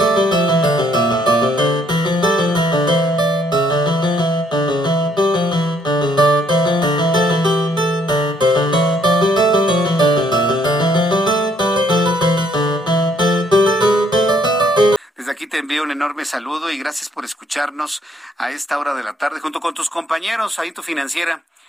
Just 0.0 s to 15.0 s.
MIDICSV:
0, 0, Header, 1, 2, 480
1, 0, Start_track
1, 0, Key_signature, -1, "minor"
1, 0, Tempo, 634249
1, 720, Time_signature, 4, 2, 24, 8
1, 2166, Tempo, 656455
1, 5526, Tempo, 636943
1, 11180, End_track
2, 0, Start_track
2, 0, Title_t, "Harpsichord"
2, 0, Program_c, 0, 6
2, 0, Note_on_c, 0, 57, 87
2, 0, Note_on_c, 0, 74, 84
2, 118, Note_off_c, 0, 57, 0
2, 123, Note_on_c, 0, 55, 80
2, 148, Note_off_c, 0, 74, 0
2, 237, Note_on_c, 0, 53, 81
2, 240, Note_off_c, 0, 55, 0
2, 240, Note_on_c, 0, 76, 83
2, 356, Note_off_c, 0, 53, 0
2, 365, Note_on_c, 0, 52, 83
2, 389, Note_off_c, 0, 76, 0
2, 476, Note_on_c, 0, 50, 69
2, 480, Note_off_c, 0, 52, 0
2, 483, Note_on_c, 0, 77, 89
2, 592, Note_on_c, 0, 48, 75
2, 594, Note_off_c, 0, 50, 0
2, 630, Note_off_c, 0, 77, 0
2, 707, Note_on_c, 0, 76, 103
2, 711, Note_off_c, 0, 48, 0
2, 712, Note_on_c, 0, 46, 83
2, 831, Note_off_c, 0, 46, 0
2, 838, Note_on_c, 0, 45, 76
2, 858, Note_off_c, 0, 76, 0
2, 954, Note_off_c, 0, 45, 0
2, 955, Note_on_c, 0, 74, 87
2, 959, Note_on_c, 0, 46, 76
2, 1073, Note_on_c, 0, 48, 64
2, 1074, Note_off_c, 0, 46, 0
2, 1104, Note_off_c, 0, 74, 0
2, 1191, Note_off_c, 0, 48, 0
2, 1194, Note_on_c, 0, 72, 84
2, 1197, Note_on_c, 0, 50, 76
2, 1343, Note_off_c, 0, 72, 0
2, 1346, Note_off_c, 0, 50, 0
2, 1430, Note_on_c, 0, 70, 78
2, 1431, Note_on_c, 0, 52, 79
2, 1551, Note_off_c, 0, 52, 0
2, 1553, Note_on_c, 0, 53, 73
2, 1582, Note_off_c, 0, 70, 0
2, 1673, Note_off_c, 0, 53, 0
2, 1685, Note_on_c, 0, 55, 76
2, 1688, Note_on_c, 0, 69, 87
2, 1800, Note_off_c, 0, 55, 0
2, 1803, Note_on_c, 0, 53, 69
2, 1836, Note_off_c, 0, 69, 0
2, 1920, Note_off_c, 0, 53, 0
2, 1932, Note_on_c, 0, 70, 84
2, 1933, Note_on_c, 0, 52, 72
2, 2046, Note_off_c, 0, 52, 0
2, 2060, Note_on_c, 0, 50, 70
2, 2079, Note_off_c, 0, 70, 0
2, 2169, Note_off_c, 0, 50, 0
2, 2174, Note_on_c, 0, 72, 78
2, 2178, Note_on_c, 0, 52, 62
2, 2318, Note_off_c, 0, 72, 0
2, 2403, Note_on_c, 0, 74, 70
2, 2551, Note_off_c, 0, 74, 0
2, 2634, Note_off_c, 0, 52, 0
2, 2647, Note_on_c, 0, 49, 65
2, 2648, Note_on_c, 0, 76, 65
2, 2762, Note_off_c, 0, 49, 0
2, 2781, Note_on_c, 0, 50, 67
2, 2890, Note_off_c, 0, 50, 0
2, 2896, Note_on_c, 0, 52, 53
2, 3008, Note_off_c, 0, 52, 0
2, 3017, Note_on_c, 0, 53, 49
2, 3128, Note_off_c, 0, 53, 0
2, 3130, Note_on_c, 0, 52, 53
2, 3279, Note_off_c, 0, 52, 0
2, 3375, Note_on_c, 0, 50, 59
2, 3489, Note_off_c, 0, 50, 0
2, 3496, Note_on_c, 0, 49, 50
2, 3610, Note_off_c, 0, 49, 0
2, 3615, Note_on_c, 0, 52, 58
2, 3764, Note_off_c, 0, 52, 0
2, 3854, Note_on_c, 0, 55, 61
2, 3970, Note_off_c, 0, 55, 0
2, 3979, Note_on_c, 0, 53, 56
2, 4093, Note_off_c, 0, 53, 0
2, 4107, Note_on_c, 0, 52, 65
2, 4254, Note_off_c, 0, 52, 0
2, 4310, Note_off_c, 0, 76, 0
2, 4353, Note_on_c, 0, 50, 56
2, 4463, Note_off_c, 0, 50, 0
2, 4471, Note_on_c, 0, 49, 55
2, 4582, Note_off_c, 0, 49, 0
2, 4588, Note_on_c, 0, 50, 84
2, 4590, Note_on_c, 0, 74, 100
2, 4733, Note_off_c, 0, 50, 0
2, 4734, Note_off_c, 0, 74, 0
2, 4818, Note_on_c, 0, 72, 89
2, 4821, Note_on_c, 0, 52, 73
2, 4934, Note_off_c, 0, 52, 0
2, 4940, Note_on_c, 0, 53, 72
2, 4964, Note_off_c, 0, 72, 0
2, 5052, Note_off_c, 0, 53, 0
2, 5060, Note_on_c, 0, 70, 82
2, 5061, Note_on_c, 0, 50, 69
2, 5172, Note_off_c, 0, 50, 0
2, 5179, Note_on_c, 0, 52, 72
2, 5204, Note_off_c, 0, 70, 0
2, 5290, Note_off_c, 0, 52, 0
2, 5294, Note_on_c, 0, 69, 93
2, 5299, Note_on_c, 0, 53, 75
2, 5408, Note_off_c, 0, 53, 0
2, 5409, Note_on_c, 0, 52, 72
2, 5438, Note_off_c, 0, 69, 0
2, 5518, Note_on_c, 0, 67, 93
2, 5668, Note_off_c, 0, 67, 0
2, 5762, Note_on_c, 0, 69, 82
2, 5912, Note_off_c, 0, 69, 0
2, 5988, Note_off_c, 0, 52, 0
2, 5999, Note_on_c, 0, 70, 93
2, 6000, Note_on_c, 0, 50, 75
2, 6151, Note_off_c, 0, 50, 0
2, 6151, Note_off_c, 0, 70, 0
2, 6242, Note_on_c, 0, 72, 93
2, 6245, Note_on_c, 0, 48, 81
2, 6352, Note_on_c, 0, 50, 76
2, 6363, Note_off_c, 0, 48, 0
2, 6393, Note_off_c, 0, 72, 0
2, 6476, Note_off_c, 0, 50, 0
2, 6483, Note_on_c, 0, 52, 83
2, 6485, Note_on_c, 0, 73, 99
2, 6634, Note_off_c, 0, 52, 0
2, 6635, Note_off_c, 0, 73, 0
2, 6717, Note_on_c, 0, 74, 104
2, 6718, Note_on_c, 0, 53, 83
2, 6840, Note_off_c, 0, 53, 0
2, 6850, Note_on_c, 0, 55, 77
2, 6870, Note_off_c, 0, 74, 0
2, 6962, Note_on_c, 0, 76, 90
2, 6963, Note_on_c, 0, 57, 78
2, 6966, Note_off_c, 0, 55, 0
2, 7082, Note_off_c, 0, 57, 0
2, 7091, Note_on_c, 0, 55, 83
2, 7113, Note_off_c, 0, 76, 0
2, 7201, Note_on_c, 0, 73, 93
2, 7206, Note_off_c, 0, 55, 0
2, 7207, Note_on_c, 0, 53, 73
2, 7324, Note_off_c, 0, 53, 0
2, 7329, Note_on_c, 0, 52, 71
2, 7352, Note_off_c, 0, 73, 0
2, 7437, Note_on_c, 0, 74, 101
2, 7440, Note_on_c, 0, 50, 79
2, 7445, Note_off_c, 0, 52, 0
2, 7561, Note_off_c, 0, 50, 0
2, 7569, Note_on_c, 0, 48, 85
2, 7589, Note_off_c, 0, 74, 0
2, 7682, Note_on_c, 0, 76, 102
2, 7685, Note_off_c, 0, 48, 0
2, 7685, Note_on_c, 0, 46, 77
2, 7803, Note_off_c, 0, 46, 0
2, 7812, Note_on_c, 0, 48, 80
2, 7833, Note_off_c, 0, 76, 0
2, 7927, Note_off_c, 0, 48, 0
2, 7928, Note_on_c, 0, 50, 78
2, 7930, Note_on_c, 0, 77, 103
2, 8044, Note_off_c, 0, 50, 0
2, 8044, Note_on_c, 0, 52, 80
2, 8154, Note_on_c, 0, 53, 79
2, 8161, Note_off_c, 0, 52, 0
2, 8275, Note_off_c, 0, 53, 0
2, 8280, Note_on_c, 0, 55, 92
2, 8390, Note_off_c, 0, 77, 0
2, 8395, Note_on_c, 0, 57, 108
2, 8397, Note_off_c, 0, 55, 0
2, 8399, Note_on_c, 0, 69, 84
2, 8544, Note_off_c, 0, 57, 0
2, 8547, Note_off_c, 0, 69, 0
2, 8642, Note_on_c, 0, 71, 87
2, 8643, Note_on_c, 0, 55, 101
2, 8755, Note_off_c, 0, 71, 0
2, 8770, Note_on_c, 0, 72, 85
2, 8789, Note_off_c, 0, 55, 0
2, 8866, Note_on_c, 0, 53, 99
2, 8872, Note_on_c, 0, 69, 77
2, 8879, Note_off_c, 0, 72, 0
2, 8990, Note_off_c, 0, 69, 0
2, 8993, Note_on_c, 0, 71, 89
2, 9018, Note_off_c, 0, 53, 0
2, 9109, Note_on_c, 0, 52, 110
2, 9110, Note_on_c, 0, 72, 81
2, 9111, Note_off_c, 0, 71, 0
2, 9230, Note_off_c, 0, 72, 0
2, 9231, Note_on_c, 0, 71, 78
2, 9261, Note_off_c, 0, 52, 0
2, 9354, Note_on_c, 0, 50, 114
2, 9505, Note_off_c, 0, 50, 0
2, 9601, Note_on_c, 0, 52, 103
2, 9750, Note_off_c, 0, 52, 0
2, 9819, Note_off_c, 0, 71, 0
2, 9845, Note_on_c, 0, 53, 112
2, 9849, Note_on_c, 0, 69, 91
2, 9993, Note_off_c, 0, 53, 0
2, 9995, Note_off_c, 0, 69, 0
2, 10092, Note_on_c, 0, 55, 96
2, 10092, Note_on_c, 0, 67, 85
2, 10202, Note_on_c, 0, 69, 77
2, 10204, Note_off_c, 0, 67, 0
2, 10238, Note_off_c, 0, 55, 0
2, 10311, Note_on_c, 0, 71, 103
2, 10317, Note_on_c, 0, 56, 114
2, 10318, Note_off_c, 0, 69, 0
2, 10463, Note_off_c, 0, 71, 0
2, 10468, Note_off_c, 0, 56, 0
2, 10550, Note_on_c, 0, 57, 109
2, 10550, Note_on_c, 0, 72, 86
2, 10672, Note_off_c, 0, 72, 0
2, 10673, Note_on_c, 0, 74, 86
2, 10703, Note_off_c, 0, 57, 0
2, 10787, Note_on_c, 0, 59, 104
2, 10792, Note_on_c, 0, 76, 86
2, 10794, Note_off_c, 0, 74, 0
2, 10909, Note_on_c, 0, 74, 91
2, 10913, Note_off_c, 0, 76, 0
2, 10940, Note_off_c, 0, 59, 0
2, 11032, Note_off_c, 0, 74, 0
2, 11032, Note_on_c, 0, 72, 85
2, 11037, Note_on_c, 0, 56, 119
2, 11153, Note_off_c, 0, 72, 0
2, 11153, Note_on_c, 0, 71, 87
2, 11180, Note_off_c, 0, 56, 0
2, 11180, Note_off_c, 0, 71, 0
2, 11180, End_track
0, 0, End_of_file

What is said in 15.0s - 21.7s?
Desde aquí te envío un enorme saludo y gracias por escucharnos a esta hora de la tarde junto con tus compañeros ahí tu financiera.